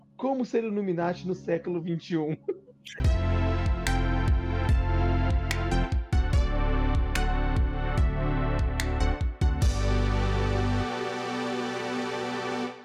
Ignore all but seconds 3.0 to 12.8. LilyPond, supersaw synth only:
\new Staff \with { instrumentName = "Supersaw synth" } { \time 4/4 \key g \major \tempo 4 = 146 <c' e' f' a' e''>2 <c' e' f' a' g''>2 | <c' e' f' a' f''>2~ <c' e' f' a' f''>8 <c' e' f' a' g''>8 r8 <c' d' fis' a' fis''>8 | <c' d' fis' a' d''>2 <c' d' fis' a' fis''>2 | <c' d' fis'>2~ <c' d' fis'>8 <c' d' fis' a' fis''>8 r8 <c' d' fis' a' fis''>8 |
<b fis' g' a' d''>1~ | <b fis' g' a' d''>1 | }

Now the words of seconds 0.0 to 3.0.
Como ser Illuminati no século um? XXI?